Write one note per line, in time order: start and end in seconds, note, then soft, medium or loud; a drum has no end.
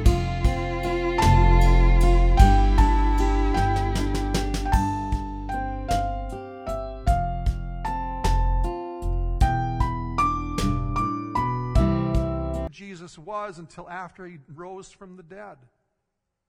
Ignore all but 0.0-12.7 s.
0.05 1.19 F1 loud
0.05 1.22 F2 medium
0.05 0.83 F4 medium
0.05 2.40 F4 loud
0.05 kick loud
0.05 ride medium
0.44 1.62 C4 medium
0.44 kick medium
0.44 ride medium
0.83 2.01 F4 medium
0.83 ride medium
1.18 2.41 A5 loud
1.18 snare loud
1.18 ride medium
1.23 2.36 F1 loud
1.23 muted steel-string acoustic guitar stroke medium
1.61 2.36 C4 medium
1.61 ride medium
2.00 2.36 F4 medium
2.00 ride medium
2.37 3.52 G1 medium
2.37 3.57 G2 medium
2.37 4.36 E4 loud
2.37 3.18 G4 medium
2.37 2.75 G5 loud
2.37 kick loud
2.37 ride medium
2.78 3.96 D4 medium
2.78 3.58 A5 loud
2.78 kick medium
2.78 ride medium
3.17 4.35 G4 medium
3.17 ride medium
3.54 4.69 G1 loud
3.54 4.39 G5 medium
3.54 muted steel-string acoustic guitar stroke medium
3.54 snare medium
3.76 snare medium
3.95 4.70 D4 medium
3.95 snare medium
4.14 snare medium
4.34 4.74 D4 medium
4.34 4.69 G4 medium
4.34 snare medium
4.54 snare medium
4.65 4.73 G5 medium
4.72 5.86 G1 medium
4.72 5.91 G2 medium
4.72 5.47 A5 medium
4.72 kick medium
4.72 crash medium
5.12 kick medium
5.12 closed hi-hat soft
5.49 5.90 G5 medium
5.49 closed hi-hat soft
5.54 7.04 C4 medium
5.88 6.27 G1 medium
5.88 6.70 F5 medium
5.88 snare medium
5.88 closed hi-hat medium
5.93 muted steel-string acoustic guitar stroke medium
6.29 7.04 G4 medium
6.29 closed hi-hat soft
6.67 7.05 G1 medium
6.67 7.08 E5 medium
6.67 closed hi-hat soft
7.07 8.20 F1 medium
7.07 8.24 F2 medium
7.07 7.87 F5 medium
7.07 kick medium
7.07 closed hi-hat medium
7.46 kick medium
7.46 closed hi-hat soft
7.85 9.38 C4 medium
7.85 8.23 A5 medium
7.85 closed hi-hat soft
8.24 8.61 F1 medium
8.24 9.08 A5 medium
8.24 muted steel-string acoustic guitar stroke medium
8.24 snare medium
8.24 closed hi-hat medium
8.63 9.37 F4 medium
8.63 closed hi-hat soft
9.02 9.39 F1 medium
9.02 closed hi-hat medium
9.40 10.55 E1 medium
9.40 10.59 E2 medium
9.40 9.82 G5 medium
9.40 kick medium
9.40 closed hi-hat medium
9.80 10.21 B5 medium
9.80 kick medium
9.80 closed hi-hat soft
10.18 11.72 D4 medium
10.18 10.94 D6 loud
10.18 closed hi-hat soft
10.58 10.96 E1 medium
10.58 10.99 G2 medium
10.58 snare medium
10.58 closed hi-hat medium
10.96 11.37 A2 medium
10.96 11.33 D6 medium
10.96 closed hi-hat soft
11.35 11.74 E1 medium
11.35 11.76 B2 medium
11.35 11.76 B5 medium
11.35 closed hi-hat soft
11.75 12.67 C2 medium
11.75 12.67 C3 medium
11.75 12.67 E3 medium
11.75 12.67 G3 medium
11.75 12.54 C4 medium
11.75 12.67 E5 medium
11.75 kick medium
11.75 closed hi-hat medium
11.80 12.67 E4 medium
12.14 kick medium
12.14 closed hi-hat soft
12.54 12.67 C4 medium
12.54 closed hi-hat soft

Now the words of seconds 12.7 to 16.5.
Jesus was until after he rose from the dead.